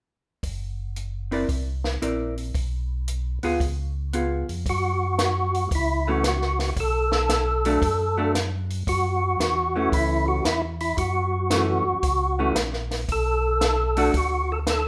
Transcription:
0.43 tonewheel organ F#1, kick, open hi-hat
0.96 closed hi-hat
1.31 hollow-body jazz guitar C4 E4 A#4 D5, open hi-hat
1.49 tonewheel organ C2, kick, open hi-hat
1.84 snare
2.02 tonewheel organ A#1, hollow-body jazz guitar C4 E4 A#4 D5, closed hi-hat
2.38 open hi-hat
2.54 tonewheel organ B1, kick, open hi-hat
3.08 closed hi-hat
3.43 tonewheel organ D2, hollow-body jazz guitar B3 F4 G#4, open hi-hat
3.60 tonewheel organ C#2, kick, open hi-hat
4.13 hollow-body jazz guitar B3 F4 G#4, closed hi-hat
4.49 tonewheel organ F2, open hi-hat
4.66 tonewheel organ F#2 F#4, kick, open hi-hat
5.19 snare, closed hi-hat
5.54 open hi-hat
5.71 tonewheel organ C#2, kick, open hi-hat
5.75 tonewheel organ E4
6.08 hollow-body jazz guitar E3 A3 C#4, tonewheel organ F#4
6.24 tonewheel organ F#4, snare, closed hi-hat
6.42 snare
6.59 tonewheel organ F#4, snare, open hi-hat
6.76 tonewheel organ B1 A4, kick, open hi-hat
7.12 snare
7.29 snare, closed hi-hat
7.65 hollow-body jazz guitar F#3 A3 D4, open hi-hat
7.82 tonewheel organ F#2, kick, open hi-hat
8.17 hollow-body jazz guitar F#3 A3 D4
8.35 snare, closed hi-hat
8.70 open hi-hat
8.87 tonewheel organ F#2 F#4, kick, open hi-hat
9.39 tonewheel organ E2, snare, closed hi-hat
9.76 hollow-body jazz guitar E3 A3 C#4
9.92 tonewheel organ C#2 E4, kick, open hi-hat
10.28 tonewheel organ F#4
10.45 tonewheel organ E2 E4, snare, closed hi-hat
10.80 tonewheel organ E4, open hi-hat
10.98 tonewheel organ F#2 F#4, kick, open hi-hat
11.50 hollow-body jazz guitar E3 A3 C#4, snare, closed hi-hat
11.86 tonewheel organ F#2
12.03 tonewheel organ C#2, kick, open hi-hat
12.39 hollow-body jazz guitar E3 A3 C#4
12.55 tonewheel organ A#1, snare, closed hi-hat
12.73 snare
12.91 snare, open hi-hat
13.09 tonewheel organ B1 A4, kick, open hi-hat
13.61 snare, closed hi-hat
13.97 hollow-body jazz guitar A3 D4 F#4, open hi-hat
14.14 tonewheel organ D2 F#4, kick, open hi-hat
14.52 tonewheel organ A4
14.67 tonewheel organ A4, snare, closed hi-hat

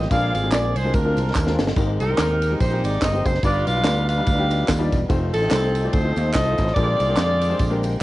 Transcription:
Already playing: tonewheel organ A#3 C4 F4
0.02 snare
0.10 fingered electric bass A#1, upright piano A#2 G#3 C4 D4 F4 A#4, tonewheel organ D3 G#3, saxophone section G#4 D5 F5, kick, ride, tambourine
0.34 fingered electric bass G#1, saxophone section F5, ride, tambourine
0.43 upright piano G#3 C4 D4 F4 A#4
0.52 fingered electric bass A#1, saxophone section D5, snare, clap, ride, tambourine
0.76 fingered electric bass C2, saxophone section C5, ride, tambourine
0.84 upright piano G#3 C4 D4 F4 A#4
0.94 fingered electric bass D2, saxophone section D4 F4 A#4, kick, ride, tambourine
1.05 upright piano G#3 C4 D4 F4 A#4
1.17 fingered electric bass C2, ride, tambourine
1.35 fingered electric bass D#2, kick, snare, clap, tambourine
1.47 upright piano G#3 C4 D4 F4 A#4, snare
1.59 fingered electric bass G1, snare, tambourine
1.68 snare
1.76 fingered electric bass G#1, upright piano G#2 G#3 C4 D#4 G4 A#4, tonewheel organ D#4 G4, kick, tambourine, splash
2.00 fingered electric bass C2, saxophone section D#4 G4 A#4, ride, tambourine
2.10 upright piano G#3 C4 D#4 G4 C5
2.18 fingered electric bass D#2, snare, clap, ride, tambourine
2.42 ride, tambourine
2.51 upright piano G#3 C4 D#4 G4 A#4
2.60 fingered electric bass A#1, saxophone section D#4 G4 C5, kick, ride, tambourine
2.71 upright piano G#3 C4 D#4 G4 A#4
2.84 fingered electric bass G#1, saxophone section D5, ride, tambourine
3.02 fingered electric bass G1, saxophone section D#5, kick, snare, clap, ride, tambourine
3.13 upright piano G#3 C4 D#4 G4 C5
3.26 fingered electric bass F#1, saxophone section C5, kick, ride, tambourine
3.35 snare
3.43 fingered electric bass G1, upright piano G2 G3 D4 D#4 F4 B4, tonewheel organ G3 B3 D4 F4, saxophone section F4 B4 D5, kick, ride, tambourine
3.66 fingered electric bass B1, saxophone section B4 D5 F5, ride, tambourine
3.75 upright piano G3 D4 D#4 F4 B4
3.84 fingered electric bass D2, snare, clap, ride, tambourine
4.08 saxophone section B4 D5 F5, ride, tambourine
4.18 upright piano G3 D4 D#4 F4 B4
4.26 fingered electric bass D2, kick, ride, tambourine
4.38 upright piano G3 D4 D#4 F4 G4
4.50 ride, tambourine
4.68 fingered electric bass D#2, kick, snare, clap, ride, tambourine
4.79 upright piano G3 D4 D#4 F4 D5
4.92 fingered electric bass E1, kick, snare, ride, tambourine
5.09 fingered electric bass F1, tonewheel organ F3 A3 C4, upright piano A3 C4 D#4 F4 C5, kick, ride, tambourine
5.33 fingered electric bass A1, saxophone section C4 D#4 A4, ride, tambourine
5.41 upright piano A3 C4 D#4 F4 A4
5.51 fingered electric bass C2, snare, clap, ride, tambourine
5.75 ride, tambourine
5.83 upright piano A3 C4 D#4 F4 D5
5.91 fingered electric bass D2, saxophone section D#4 A4 C5, kick, ride, tambourine
6.04 upright piano A3 C4 D#4 F4 C5
6.16 fingered electric bass D#2, ride, tambourine
6.33 fingered electric bass C2, saxophone section A4 C5 D#5, kick, snare, clap, ride, tambourine
6.45 upright piano A3 C4 D#4 F4 C5
6.58 fingered electric bass A1, kick, snare, ride, tambourine
6.67 snare
6.74 fingered electric bass A#1, upright piano A#2 G#3 C4 D4 G4 A#4, tonewheel organ D3 G#3 A#3 G5, saxophone section F4 G#4 D5, kick, ride, tambourine
7.00 fingered electric bass C2, ride, tambourine
7.08 upright piano G#3 C4 D4 G4 A#4
7.17 fingered electric bass F2, snare, clap, ride, tambourine
7.42 ride, tambourine
7.49 upright piano G#3 C4 D4 G4 C5
7.59 fingered electric bass A#1, kick, ride, tambourine
7.70 upright piano G#3 C4 D4 G4 A#4
7.83 ride, tambourine

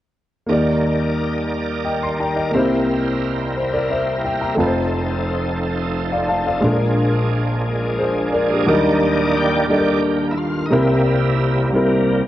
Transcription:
0.47 grand piano D#2 D#3 A#3 D#4 G4, tonewheel organ G3 A#3 D#4 A#4 D5
0.52 grand piano D5
1.85 grand piano D#5 G5
2.03 grand piano C6
2.20 grand piano G5 A#5
2.36 grand piano D#5 G5
2.51 grand piano C2 C3 A#3 D#4 G4, tonewheel organ C4 E4 A#4
2.56 grand piano E4 C5
3.57 grand piano C5
3.73 grand piano A#4 D5
3.91 grand piano C5 E5
4.25 grand piano E5 G5
4.41 grand piano G5 A#5
4.55 grand piano F1 F2 A3 D#4 F4
4.60 tonewheel organ F3 A3 C4 D#4 A4, grand piano B4
4.66 grand piano C5
6.12 grand piano D5 F5
6.28 grand piano F5 A5
6.47 grand piano D5 F5
6.60 grand piano A#1 A#2 G#3 D4 F4, tonewheel organ G#3 A#3 D4 G#4
6.66 grand piano A4
6.72 grand piano A#4
7.99 grand piano G#4 C5
8.33 tonewheel organ D4, grand piano A#4 D5
8.51 grand piano G4 A#4
8.67 grand piano D#2 D#3 F#3 D4 D#4 A#4, tonewheel organ D#3 G3 A#3 D#4 D5
8.73 grand piano G3
9.37 tonewheel organ A#3 G4
9.69 tonewheel organ D#3 G3 D5, grand piano G3 D4 D#4 A4
9.78 grand piano A#4
10.31 tonewheel organ E4
10.37 tonewheel organ F4
10.66 tonewheel organ D#4
10.71 grand piano C2 C3 G3 C4 E4 A#4, tonewheel organ C3 G3 A#3 E4
11.73 grand piano G3 C4 E4 A#4

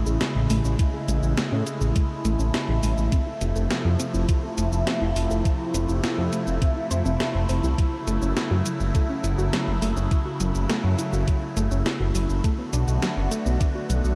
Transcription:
Already playing: analog synth pad C#3 G#3 A3 E4
0.06 detuned saw bass A1, synth arpeggio sound G#4, shaker
0.21 synth arpeggio sound G#3, snare, closed hi-hat, shaker
0.35 detuned saw bass A1
0.50 detuned saw bass A1, synth arpeggio sound A3, open hi-hat, shaker
0.64 detuned saw bass A1, synth arpeggio sound C#4, shaker
0.79 synth arpeggio sound E4, kick, closed hi-hat, shaker
0.94 synth arpeggio sound G#4
1.08 detuned saw bass A1, synth arpeggio sound G#3, closed hi-hat, shaker
1.23 detuned saw bass A1, shaker
1.37 synth arpeggio sound A3, snare, closed hi-hat, shaker
1.52 detuned saw bass A2, synth arpeggio sound C#4
1.67 synth arpeggio sound E4, closed hi-hat, shaker
1.81 detuned saw bass A1, synth arpeggio sound G#4, shaker
1.96 synth arpeggio sound G#3, kick, closed hi-hat, shaker
2.25 detuned saw bass A1, synth arpeggio sound A3, closed hi-hat, shaker
2.39 detuned saw bass A1, synth arpeggio sound C#4, shaker
2.54 synth arpeggio sound E4, snare, closed hi-hat, shaker
2.69 detuned saw bass A1, synth arpeggio sound G#4
2.83 detuned saw bass A1, synth arpeggio sound G#3, open hi-hat, shaker
2.98 detuned saw bass A1, shaker
3.12 analog synth pad C3 F3, synth arpeggio sound C4, kick, closed hi-hat, shaker
3.27 synth arpeggio sound E4
3.41 detuned saw bass F1, synth arpeggio sound F4, closed hi-hat, shaker
3.56 detuned saw bass F1, synth arpeggio sound A4, shaker
3.70 synth arpeggio sound A3, snare, closed hi-hat, shaker
3.85 detuned saw bass F2
3.99 synth arpeggio sound C4, closed hi-hat, shaker
4.14 detuned saw bass F1, synth arpeggio sound E4, shaker
4.29 synth arpeggio sound F4, kick, closed hi-hat, shaker
4.43 synth arpeggio sound A4
4.58 detuned saw bass F1, synth arpeggio sound A3, closed hi-hat, shaker
4.72 detuned saw bass F1, shaker
4.87 synth arpeggio sound C4, snare, closed hi-hat, shaker
5.01 detuned saw bass F1, synth arpeggio sound E4
5.16 detuned saw bass F1, synth arpeggio sound F4, open hi-hat, shaker
5.30 detuned saw bass F1, synth arpeggio sound A4, shaker
5.45 synth arpeggio sound A3, kick, closed hi-hat, shaker
5.74 detuned saw bass F1, synth arpeggio sound C4, closed hi-hat, shaker
5.89 detuned saw bass F1, synth arpeggio sound E4, shaker
6.03 synth arpeggio sound F4, snare, closed hi-hat, shaker
6.18 detuned saw bass F2, synth arpeggio sound A4
6.32 synth arpeggio sound A3, closed hi-hat, shaker
6.47 detuned saw bass F1, shaker
6.62 synth arpeggio sound C4, kick, closed hi-hat, shaker
6.76 synth arpeggio sound E4
6.91 detuned saw bass F2, synth arpeggio sound C5, closed hi-hat, shaker
7.05 detuned saw bass F1, synth arpeggio sound C4, shaker
7.20 synth arpeggio sound A4, snare, closed hi-hat, shaker
7.35 detuned saw bass F1
7.49 detuned saw bass F1, synth arpeggio sound C5, open hi-hat, shaker
7.64 detuned saw bass C2, synth arpeggio sound E4, shaker
7.78 analog synth pad C#3 F#3, synth arpeggio sound F#3, kick, closed hi-hat, shaker
8.07 detuned saw bass F#1, synth arpeggio sound A3, closed hi-hat, shaker
8.22 detuned saw bass F#1, synth arpeggio sound C#4, shaker
8.36 synth arpeggio sound E4, snare, closed hi-hat, shaker
8.51 detuned saw bass F#2, synth arpeggio sound F#4
8.65 synth arpeggio sound F#3, closed hi-hat, shaker
8.80 detuned saw bass F#1, shaker
8.95 synth arpeggio sound A3, kick, closed hi-hat, shaker
9.09 synth arpeggio sound C#4
9.24 detuned saw bass F#1, synth arpeggio sound E4, closed hi-hat, shaker
9.38 detuned saw bass F#1, synth arpeggio sound F#4, shaker
9.53 synth arpeggio sound F#3, snare, closed hi-hat, shaker
9.67 detuned saw bass F#1
9.82 detuned saw bass F#1, synth arpeggio sound A3, open hi-hat, shaker
9.96 detuned saw bass F#1, synth arpeggio sound C#4, shaker
10.11 synth arpeggio sound E4, kick, closed hi-hat, shaker
10.26 synth arpeggio sound F#4
10.40 detuned saw bass F#1, synth arpeggio sound F#3, closed hi-hat, shaker
10.55 detuned saw bass F#1, shaker
10.69 synth arpeggio sound A3, snare, closed hi-hat, shaker
10.84 detuned saw bass F#2, synth arpeggio sound C#4
10.98 synth arpeggio sound E4, closed hi-hat, shaker
11.13 detuned saw bass F#1, synth arpeggio sound F#4, shaker
11.28 synth arpeggio sound F#3, kick, closed hi-hat, shaker
11.56 detuned saw bass F#1, synth arpeggio sound A3, closed hi-hat, shaker
11.71 detuned saw bass F#1, synth arpeggio sound C#4, shaker
11.86 synth arpeggio sound E4, snare, closed hi-hat, shaker
12.00 detuned saw bass F#1, synth arpeggio sound F#4
12.15 detuned saw bass F#1, synth arpeggio sound F#3, open hi-hat, shaker
12.29 detuned saw bass F#1, shaker
12.44 analog synth pad D3 A3 B3 F#4, synth arpeggio sound A3, kick, closed hi-hat, shaker
12.59 synth arpeggio sound B3
12.73 detuned saw bass B1, synth arpeggio sound D4, closed hi-hat, shaker
12.88 detuned saw bass B1, synth arpeggio sound F#4, shaker
13.02 synth arpeggio sound F#3, snare, closed hi-hat, shaker
13.17 detuned saw bass F#1
13.31 synth arpeggio sound A3, closed hi-hat, shaker
13.46 detuned saw bass B1, synth arpeggio sound B3, shaker
13.60 synth arpeggio sound D4, kick, closed hi-hat, shaker
13.75 synth arpeggio sound F#4
13.89 detuned saw bass B1, synth arpeggio sound F#3, closed hi-hat, shaker
14.04 detuned saw bass B1, shaker

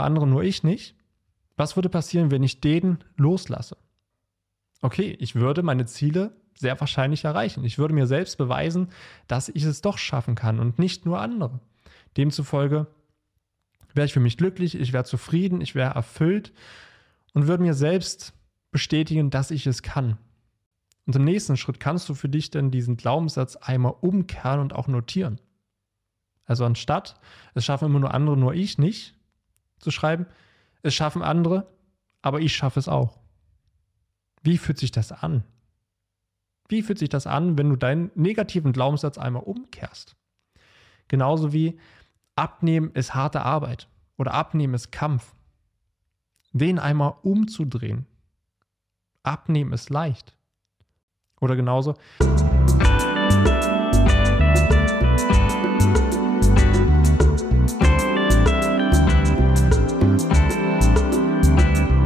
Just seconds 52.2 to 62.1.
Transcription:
Already playing: analog synth pad E3 G3 C4 E4
52.20 fretless electric bass C2, kick, cross-stick, shaker
52.36 fretless electric bass D2, shaker
52.51 fretless electric bass C2
52.68 open hi-hat, high bongo, shaker
52.80 fretless electric bass G1, clean electric guitar G3 B3 D4 F#4, analog synth pad A3 B3, kick, high bongo, shaker
52.85 clean electric guitar A4, pedal steel guitar B4
52.99 open hi-hat, shaker
53.16 pedal steel guitar D5
53.30 fretless electric bass G2, open hi-hat, shaker
53.45 pedal steel guitar E5, kick, cross-stick, high bongo, shaker
53.62 open hi-hat, shaker
53.92 fretless electric bass G1, open hi-hat, high bongo, shaker
54.06 clean electric guitar G3 B3 D4 F#4 B4, pedal steel guitar D5, kick, shaker
54.25 shaker
54.39 fretless electric bass D2, pedal steel guitar E5
54.55 open hi-hat, high bongo, shaker
54.70 fretless electric bass D2, pedal steel guitar D5, kick, cross-stick, shaker
54.88 shaker
55.01 fretless electric bass B1, pedal steel guitar B4, high bongo
55.18 open hi-hat, shaker
55.30 fretless electric bass G1, clean electric guitar G3 B3 D4 F#4, kick, shaker
55.34 analog synth pad F#4, clean electric guitar A4
55.49 cross-stick, open hi-hat, shaker
55.64 high bongo
55.80 fretless electric bass G2, open hi-hat, shaker
55.95 kick, cross-stick, shaker
56.12 open hi-hat, high bongo, shaker
56.42 fretless electric bass G1, open hi-hat, shaker
56.56 clean electric guitar G3 B3 D4 F#4 B4, kick, shaker
56.74 high bongo, shaker
56.88 fretless electric bass D2
57.05 open hi-hat, shaker
57.20 fretless electric bass D2, kick, cross-stick, high bongo, shaker
57.38 shaker
57.51 fretless electric bass B1
57.68 open hi-hat, shaker
57.81 fretless electric bass D2, analog synth pad E3 C4 D4 G4, clean electric guitar G3 C4 D4 E4, pedal steel guitar C5, kick, high bongo, shaker
57.85 clean electric guitar A4
57.99 open hi-hat, shaker
58.17 pedal steel guitar D5
58.30 fretless electric bass A1, open hi-hat, high bongo, shaker
58.45 pedal steel guitar E5, kick, cross-stick, shaker
58.62 open hi-hat, shaker
58.79 pedal steel guitar G5
58.92 fretless electric bass D2, open hi-hat, high bongo, shaker
59.07 clean electric guitar G3 C4 D4 E4 B4, kick, shaker
59.25 shaker
59.38 fretless electric bass C2, high bongo
59.56 open hi-hat, shaker
59.70 fretless electric bass A1, kick, cross-stick, shaker
59.89 shaker
60.01 fretless electric bass G2, high bongo
60.19 open hi-hat, shaker
60.31 fretless electric bass D2, clean electric guitar G3 C4 D4 E4, kick, shaker
60.36 clean electric guitar A4
60.49 cross-stick, open hi-hat, high bongo, shaker
60.80 fretless electric bass A1, open hi-hat, shaker
60.96 kick, cross-stick, shaker
61.12 open hi-hat, high bongo, shaker
61.43 fretless electric bass D2, open hi-hat, shaker
61.57 clean electric guitar G3 C4 D4 E4 B4, kick, high bongo, shaker
61.75 open hi-hat, shaker
61.89 fretless electric bass C2

